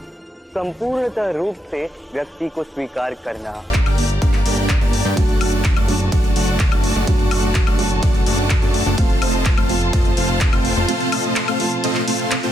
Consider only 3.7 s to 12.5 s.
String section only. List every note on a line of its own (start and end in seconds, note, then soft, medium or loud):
3.70 5.13 G4 medium
3.70 5.13 A#4 medium
3.70 8.94 D5 medium
3.70 5.13 A#5 medium
5.17 8.94 F#4 medium
5.17 12.51 A4 medium
5.17 12.51 A5 medium
8.98 12.51 F4 medium
8.98 12.51 C5 medium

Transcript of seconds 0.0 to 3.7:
संपूर्णतः रूप से व्यक्ति को स्वीकार करना